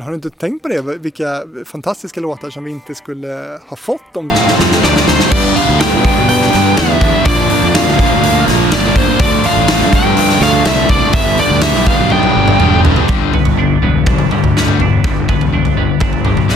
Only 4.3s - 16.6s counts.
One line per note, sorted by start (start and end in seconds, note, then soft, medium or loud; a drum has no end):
4.30 4.53 A2 medium
4.30 4.83 C3 medium
4.30 4.84 F3 medium
4.30 4.84 A3 medium
4.30 4.85 C4 medium
4.30 5.27 F4 medium
4.30 5.30 A4 medium
4.30 5.30 C5 medium
4.30 4.54 F5 medium
4.30 5.27 A5 medium
4.34 4.59 F3 medium
4.34 4.58 A3 medium
4.34 4.57 C4 medium
4.34 snare medium
4.48 snare medium
4.58 4.80 F2 medium
4.58 4.83 F3 medium
4.58 4.84 A3 medium
4.58 4.84 C4 medium
4.58 snare medium
4.72 snare medium
4.83 5.04 D2 medium
4.83 5.30 F2 medium
4.83 5.30 C3 medium
4.83 5.08 F3 loud
4.83 5.07 A3 medium
4.83 5.05 C4 loud
4.83 5.06 D5 medium
4.83 snare medium
4.96 snare medium
5.07 5.18 D2 medium
5.07 5.31 F3 medium
5.07 5.30 A3 medium
5.07 5.30 C4 medium
5.07 5.31 C5 medium
5.07 snare loud
5.20 snare medium
5.31 5.52 G2 loud
5.31 5.79 G2 loud
5.31 5.80 D3 medium
5.31 5.57 G3 loud
5.31 5.56 B3 medium
5.31 13.05 D4 medium
5.31 5.55 D4 loud
5.31 7.25 G4 medium
5.31 7.24 B4 medium
5.31 5.57 D5 loud
5.31 7.24 G5 medium
5.31 kick loud
5.31 crash loud
5.55 5.81 G3 medium
5.55 5.81 B3 medium
5.55 5.82 D4 medium
5.55 5.80 F5 loud
5.55 open hi-hat medium
5.69 5.95 D2 medium
5.80 6.29 G2 medium
5.80 6.28 D3 loud
5.80 6.05 G3 medium
5.80 6.04 B3 loud
5.80 6.04 D4 medium
5.80 6.28 G5 loud
5.80 snare loud
5.80 open hi-hat medium
5.93 6.03 B2 medium
6.04 6.29 G3 medium
6.04 6.30 B3 medium
6.04 6.32 D4 medium
6.04 kick medium
6.04 open hi-hat medium
6.18 6.48 B2 medium
6.29 6.77 D3 medium
6.29 6.54 G3 medium
6.29 6.53 B3 medium
6.29 6.53 D4 medium
6.29 6.74 G5 loud
6.29 open hi-hat medium
6.42 snare soft
6.53 6.74 G2 loud
6.53 6.78 G3 medium
6.53 6.78 B3 medium
6.53 6.80 D4 medium
6.53 snare soft
6.53 open hi-hat medium
6.77 6.99 E2 medium
6.77 7.25 G2 loud
6.77 7.25 D3 medium
6.77 7.03 G3 loud
6.77 7.02 B3 loud
6.77 7.01 D4 loud
6.77 7.28 E5 loud
6.77 snare loud
6.77 open hi-hat medium
7.01 7.12 E2 loud
7.01 7.26 G3 medium
7.01 7.25 B3 medium
7.01 7.28 D4 medium
7.01 kick medium
7.01 open hi-hat medium
7.25 7.47 A#1 loud
7.25 7.73 A#2 medium
7.25 7.75 D3 medium
7.25 7.53 F3 medium
7.25 7.51 A#3 medium
7.25 7.51 D4 medium
7.25 11.11 F4 medium
7.25 9.19 A#4 medium
7.25 7.76 D5 medium
7.25 11.11 F5 medium
7.25 kick loud
7.25 open hi-hat medium
7.50 7.76 F3 medium
7.50 7.76 A#3 medium
7.50 7.77 D4 medium
7.50 open hi-hat medium
7.63 7.87 F2 medium
7.74 8.23 A#2 medium
7.74 8.22 D3 medium
7.74 8.01 F3 loud
7.74 7.99 A#3 loud
7.74 7.99 D4 loud
7.74 8.43 F5 medium
7.74 snare loud
7.74 open hi-hat medium
7.87 7.97 D2 loud
7.87 snare soft
7.99 8.23 F3 medium
7.99 8.24 A#3 medium
7.99 8.25 D4 medium
7.99 kick medium
7.99 open hi-hat medium
8.11 8.42 D2 medium
8.23 8.71 D3 medium
8.23 8.49 F3 medium
8.23 8.48 A#3 medium
8.23 8.47 D4 medium
8.23 open hi-hat medium
8.47 8.68 A#1 loud
8.47 8.72 F3 medium
8.47 8.72 A#3 medium
8.47 8.74 D4 medium
8.47 snare soft
8.47 open hi-hat medium
8.71 8.93 G1 medium
8.71 9.19 A#2 loud
8.71 9.19 D3 medium
8.71 8.97 F3 medium
8.71 8.96 A#3 loud
8.71 8.96 D4 loud
8.71 8.95 D5 medium
8.71 snare loud
8.71 open hi-hat medium
8.95 9.06 G1 loud
8.95 9.20 F3 medium
8.95 9.19 A#3 medium
8.95 9.22 D4 medium
8.95 9.20 C5 medium
8.95 kick medium
8.95 open hi-hat medium
9.19 9.40 D2 loud
9.19 9.67 D3 medium
9.19 9.45 F3 medium
9.19 9.44 A3 medium
9.19 9.44 D4 loud
9.19 11.12 A4 medium
9.19 9.45 D5 loud
9.19 kick loud
9.19 open hi-hat medium
9.44 9.68 F3 medium
9.44 9.69 A3 medium
9.44 9.70 D4 medium
9.44 9.90 F5 loud
9.44 open hi-hat medium
9.57 9.82 A1 medium
9.68 10.16 D3 medium
9.68 9.94 F3 loud
9.68 9.93 A3 medium
9.68 9.93 D4 loud
9.68 snare loud
9.68 open hi-hat medium
9.81 9.91 G2 medium
9.81 snare soft
9.93 10.17 F3 medium
9.93 10.18 A3 medium
9.93 10.20 D4 medium
9.93 10.42 G5 loud
9.93 kick medium
9.93 open hi-hat medium
10.05 10.36 G2 medium
10.17 10.64 D3 medium
10.17 10.42 F3 medium
10.17 10.41 A3 medium
10.17 10.40 D4 medium
10.17 open hi-hat medium
10.29 snare soft
10.40 10.61 D2 loud
10.40 10.65 F3 medium
10.40 10.66 A3 medium
10.40 10.67 D4 medium
10.40 10.65 F5 loud
10.40 snare soft
10.40 open hi-hat medium
10.65 10.86 C2 medium
10.65 11.13 D3 medium
10.65 10.91 F3 medium
10.65 10.90 A3 loud
10.65 10.89 D4 loud
10.65 10.89 E5 loud
10.65 snare loud
10.65 open hi-hat medium
10.89 11.00 C2 loud
10.89 11.14 F3 medium
10.89 11.13 A3 medium
10.89 11.16 D4 medium
10.89 11.15 D5 medium
10.89 kick medium
10.89 open hi-hat medium
11.13 11.35 G1 loud
11.13 11.62 G2 medium
11.13 11.62 D3 medium
11.13 11.39 G3 medium
11.13 11.38 B3 medium
11.13 11.37 D4 loud
11.13 13.07 G4 medium
11.13 13.07 B4 medium
11.13 11.39 E5 loud
11.13 13.07 G5 medium
11.13 kick loud
11.13 open hi-hat medium
11.37 11.63 G3 medium
11.37 11.63 B3 medium
11.37 11.64 D4 medium
11.37 11.62 D5 medium
11.37 open hi-hat medium
11.50 11.74 D2 medium
11.61 12.12 G2 medium
11.61 12.10 D3 loud
11.61 11.88 G3 loud
11.61 11.87 B3 loud
11.61 11.86 D4 medium
11.61 11.85 E5 medium
11.61 snare loud
11.61 open hi-hat medium
11.74 11.85 B1 medium
11.74 snare soft
11.86 12.11 G3 medium
11.86 12.12 B3 medium
11.86 12.13 D4 medium
11.86 12.10 F5 loud
11.86 kick medium
11.86 open hi-hat medium
11.99 12.30 B1 medium
12.10 12.59 D3 medium
12.10 12.37 G3 medium
12.10 12.36 B3 medium
12.10 12.35 D4 medium
12.10 12.81 G5 medium
12.10 high tom medium
12.23 high tom medium
12.36 12.57 G1 loud
12.36 12.60 G3 medium
12.36 12.60 B3 medium
12.36 12.61 D4 medium
12.48 mid tom medium
12.60 12.81 E1 medium
12.60 13.07 G2 medium
12.60 13.08 D3 medium
12.60 12.86 G3 medium
12.60 12.85 B3 loud
12.60 12.84 D4 medium
12.60 mid tom medium
12.85 12.95 E1 medium
12.85 13.09 G3 medium
12.85 13.08 B3 medium
12.85 13.08 D4 medium
12.85 floor tom medium
12.96 floor tom medium
13.08 13.30 G1 loud
13.08 15.05 G2 medium
13.08 13.32 G2 medium
13.08 13.32 D3 loud
13.08 13.32 G3 medium
13.08 kick loud
13.08 floor tom medium
13.33 13.55 G2 medium
13.33 13.56 D3 medium
13.33 13.82 B3 medium
13.33 floor tom medium
13.45 13.76 G1 medium
13.45 floor tom medium
13.57 13.79 G2 medium
13.57 13.80 D3 medium
13.57 14.07 D4 medium
13.82 14.03 E1 medium
13.82 14.04 G2 medium
13.82 14.04 D3 medium
13.82 14.56 B3 medium
14.06 14.27 B1 medium
14.06 14.29 G2 medium
14.06 14.29 D3 medium
14.06 14.80 D4 medium
14.06 kick loud
14.06 floor tom medium
14.06 mid tom medium
14.18 floor tom medium
14.18 mid tom medium
14.31 14.53 G2 medium
14.31 14.53 D3 medium
14.31 15.53 G3 medium
14.31 mid tom medium
14.44 14.82 D2 medium
14.44 floor tom medium
14.57 14.79 G2 medium
14.57 14.79 D3 medium
14.57 14.79 G3 medium
14.57 15.28 B3 medium
14.57 snare medium
14.68 mid tom medium
14.80 15.01 E1 medium
14.80 15.02 G2 medium
14.80 15.02 D3 medium
14.80 15.52 D4 medium
14.80 floor tom medium
15.04 15.25 G1 loud
15.04 15.26 G2 medium
15.04 16.26 G2 medium
15.04 15.27 D3 medium
15.04 kick loud
15.04 floor tom medium
15.28 15.50 G2 medium
15.28 15.50 D3 medium
15.28 15.76 B3 medium
15.28 kick medium
15.28 floor tom medium
15.41 15.61 E1 medium
15.41 floor tom medium
15.52 15.74 G2 medium
15.52 15.75 D3 medium
15.52 16.01 D4 medium
15.65 floor tom medium
15.77 15.87 G1 medium
15.77 15.99 G2 medium
15.77 15.99 D3 medium
15.77 16.49 B3 medium
16.00 16.32 G1 medium
16.00 16.23 G2 medium
16.00 16.23 D3 medium
16.00 16.56 D4 medium
16.00 kick loud
16.00 floor tom medium
16.00 mid tom medium
16.13 floor tom medium
16.13 mid tom medium
16.25 16.47 G2 medium
16.25 16.47 D3 medium
16.25 16.56 G3 medium
16.25 floor tom medium
16.25 mid tom medium
16.37 16.56 B1 medium
16.37 floor tom medium
16.48 16.56 G2 medium
16.48 16.56 D3 medium
16.48 16.56 G3 medium
16.48 16.56 B3 medium
16.48 snare medium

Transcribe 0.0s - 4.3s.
har du inte tänkt på det? Vilka fantastiska låtar som vi inte skulle ha fått om